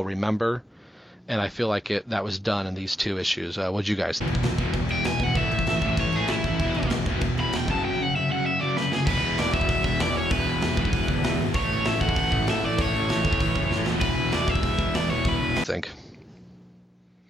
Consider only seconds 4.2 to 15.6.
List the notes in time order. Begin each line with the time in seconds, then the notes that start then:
Already playing: E2 B2 E3
4.28 E1 E2 B2, crash
4.35 kick
4.43 E1 E2 B2, snare, crash
4.58 E1 E2 B2 E3, kick, crash
4.74 E1 E2 B2, kick, crash
4.89 E2 B2 E3 G5, crash
5.04 E1 E2 B2 G#5, snare, crash
5.20 E1 E2 B2 E3 F#5, kick, crash
5.35 A1 A2 E3 A3 E5, kick, crash
5.51 A1 A2 E3, crash
5.59 kick
5.67 A1 A2 E3, snare, crash
5.81 A1 A2 E3 A3, kick, crash
5.97 A1 A2 E3 C#5, kick, crash
6.12 A1 A2 E3 A3 G#4, crash
6.28 A1 A2 E3 E4, snare, crash
6.44 A1 A2 E3 A3, kick, crash
6.59 E1 E2 B2 E3, kick, crash
6.74 E1 E2 B2, crash
6.83 kick
6.90 E1 E2 B2, snare, crash
7.06 E1 E2 B2 E3, kick, crash
7.21 E1 E2 B2, kick, crash
7.38 E2 B2 E3 B5, crash
7.53 E1 E2 B2, snare, crash
7.57 G5
7.68 F#1 F#2 C#3 F#3 A5, kick, crash
7.84 F#2 C#3 F#3 G5
8.00 F#2 C#3 F#5
8.15 F#2 C#3 E5
8.31 F#2 C#3 F#3 F#5
8.46 F#2 C#3 E5
8.61 F#2 C#3 F#3 D5
8.76 F#2 C#3 F#3 B4, snare
8.92 F#2 C#3 G#4, snare
9.05 E1 E2 B2 E3 B4, kick, crash
9.10 B2 E3
9.25 E1
9.38 E1 D5, snare, open hi-hat
9.53 E1 E2 B2 E3 E5, kick
9.61 kick
9.69 E1, kick, open hi-hat
9.84 E1 B2 E3 E5, kick
9.88 E2
10.00 E2 B2 E3 D5, snare, open hi-hat
10.16 E1 C#5
10.30 E1 E2 B2 E3 B4, kick, open hi-hat
10.48 E1
10.62 E1, snare, open hi-hat
10.76 B1 E2 B2 E3, kick
10.85 kick
10.93 E1, kick, open hi-hat
11.08 D2 E2 B2 E3, kick
11.23 E2 B2 E3, snare, open hi-hat
11.39 G#1
11.54 A1 A2 E3 A3 C#5, kick, open hi-hat
11.71 A1
11.85 A1 E5, snare, open hi-hat
12.01 A1 A2 E3 A3 F#5, kick
12.09 kick
12.16 A1, kick, open hi-hat
12.32 A1 A2 E3 A3, kick
12.47 A2 E3 A3 E5, snare, open hi-hat
12.64 A1 D5
12.78 A1 A2 E3 A3 C#5, kick, open hi-hat
12.95 A1
13.09 A1, snare, open hi-hat
13.25 E2 E3 A3, kick
13.29 A2, kick
13.40 A1, kick, open hi-hat
13.55 F#1 A2 E3 A3, kick
13.71 A2 E3, snare
13.75 A3
13.86 E1 E2 B2 E3, snare
13.90 E3
14.01 E1 B4, kick, open hi-hat, crash
14.18 E1
14.32 E1 E2 B2 E3 D5, snare, open hi-hat
14.48 E1 E5, kick
14.55 kick
14.63 E1 E2 B2, kick, open hi-hat
14.67 E3
14.78 E1 E2 B2 E3, kick
14.94 E2 D5, snare, open hi-hat
15.09 E1 E2 B2 E3 C#5
15.13 E3
15.25 E1 B4, kick, open hi-hat
15.41 E1
15.55 E1 E2 B2 E3, snare, open hi-hat